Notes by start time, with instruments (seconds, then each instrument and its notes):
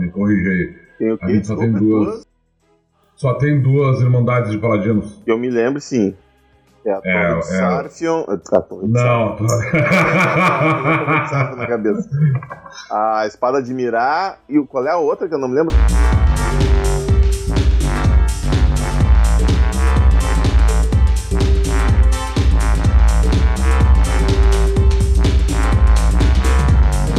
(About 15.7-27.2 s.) Already playing: fm bass A1
15.88 fm bass A#1, open hi-hat, shaker
16.03 horn section A#3 G4 A4, shaker
16.12 kick, shaker
16.27 fm bass G1, snare
16.36 fm bass G1, horn section A#3 G4 A4, open hi-hat, shaker
16.51 fm bass G1, kalimba G4, snare, shaker
16.60 fm bass G1, kalimba G4, kick, snare, open hi-hat, shaker
16.75 snare
16.84 kalimba G4, open hi-hat, shaker
16.99 kalimba G4, shaker
17.08 horn section A#3 G4 A4, kick, shaker
17.23 snare
17.32 open hi-hat, shaker
17.47 fm bass A1, shaker
17.56 kick, snare, shaker
17.71 snare
17.80 fm bass G1, kalimba D4, snare, open hi-hat, shaker
17.95 horn section A#3 G4 A4, kalimba D4, snare, shaker
18.04 fm bass G1, kick, shaker
18.28 open hi-hat, shaker
18.43 fm bass G1, snare, shaker
18.52 kick, snare, shaker
18.67 fm bass G1
18.76 fm bass G1, horn section A#3 G4 A4, open hi-hat, shaker
18.91 fm bass G1, snare, shaker
19.00 fm bass A1, horn section C4 G4 A4, kick, closed hi-hat, shaker
19.15 snare
19.24 open hi-hat, shaker
19.39 fm bass A#1, kalimba A4, snare, closed hi-hat, shaker
19.48 fm bass A#1, kalimba A4, kick, snare, closed hi-hat, shaker
19.72 fm bass C2, open hi-hat, shaker
19.87 horn section C4 G4 A4, closed hi-hat, shaker
19.96 kick, closed hi-hat, shaker
20.11 fm bass A1, snare, closed hi-hat
20.20 fm bass A1, horn section C4 G4 A4, open hi-hat, shaker
20.35 fm bass A1, snare, closed hi-hat, shaker
20.44 fm bass A1, kick, snare, closed hi-hat, open hi-hat, shaker
20.59 snare, closed hi-hat
20.68 kalimba A4, open hi-hat, shaker
20.82 kalimba A4, closed hi-hat, shaker
20.92 horn section C4 G4 A4, kick, closed hi-hat, shaker
21.07 snare, closed hi-hat
21.16 open hi-hat, shaker
21.31 fm bass A#1, kalimba G4, closed hi-hat, shaker
21.40 kick, snare, closed hi-hat, shaker
21.55 snare, closed hi-hat
21.64 fm bass A1, snare, open hi-hat, shaker
21.79 horn section C4 G4 A4, snare, closed hi-hat, shaker
21.88 fm bass A1, kick, closed hi-hat, shaker
22.03 closed hi-hat
22.12 horn section C4 G4 A4, open hi-hat, shaker
22.27 snare, closed hi-hat, shaker
22.36 kick, snare, closed hi-hat, shaker
22.51 fm bass A1, closed hi-hat
22.60 open hi-hat, shaker
22.75 fm bass A1, snare, closed hi-hat, shaker
22.84 fm bass A1, horn section C4 G4 A4, kick, closed hi-hat, shaker
22.99 snare
23.08 open hi-hat, shaker
23.23 fm bass A#1, kalimba A4, snare, closed hi-hat, shaker
23.32 fm bass A#1, kalimba A4, kick, snare, closed hi-hat, shaker
23.56 fm bass C2, open hi-hat, shaker
23.71 horn section C4 G4 A4, closed hi-hat, shaker
23.80 kick, closed hi-hat, shaker
23.95 fm bass A1, snare, closed hi-hat
24.04 fm bass A1, horn section C4 G4 A4, open hi-hat, shaker
24.19 fm bass A1, kalimba G4, snare, closed hi-hat, shaker
24.28 fm bass A1, kalimba G4, kick, snare, closed hi-hat, open hi-hat, shaker
24.43 snare, closed hi-hat
24.52 kalimba G4, snare, open hi-hat, shaker
24.67 kalimba G4, closed hi-hat, shaker
24.76 horn section C4 G4 A4, kick, closed hi-hat, shaker
24.91 snare, closed hi-hat, shaker
25.00 kick, open hi-hat, shaker
25.14 fm bass A#1, closed hi-hat, shaker
25.24 kick, snare, closed hi-hat, shaker
25.39 snare, closed hi-hat
25.48 fm bass A1, kalimba D4, snare, open hi-hat, shaker
25.62 horn section C4 G4 A4, kalimba D4, snare, closed hi-hat, shaker
25.72 fm bass A1, kick, closed hi-hat, shaker
25.87 snare, closed hi-hat
25.96 snare, open hi-hat, shaker
26.11 fm bass A#1, closed hi-hat, shaker
26.20 kick, snare, closed hi-hat, shaker
26.35 fm bass C2, snare, closed hi-hat, shaker
26.44 horn section C4 G4 A4, snare, open hi-hat, shaker
26.59 closed hi-hat, mid tom, shaker
26.68 fm bass G1, analog synth pad G3 A#3 D4 A4, horn section A#3 G4 A4, kick, closed hi-hat, shaker
26.83 snare
26.92 open hi-hat, shaker
27.07 fm bass A1, kalimba A#4, snare, closed hi-hat, shaker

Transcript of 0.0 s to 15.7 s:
Me corrige aí. Tem o A gente só tem duas. Só tem duas irmandades de paladinos. Eu me lembro, sim. É a Torre É, de é. Sarfion. A Torre de Não, tô... Sarfion na cabeça. A espada de Mirá e qual é a outra que eu não me lembro?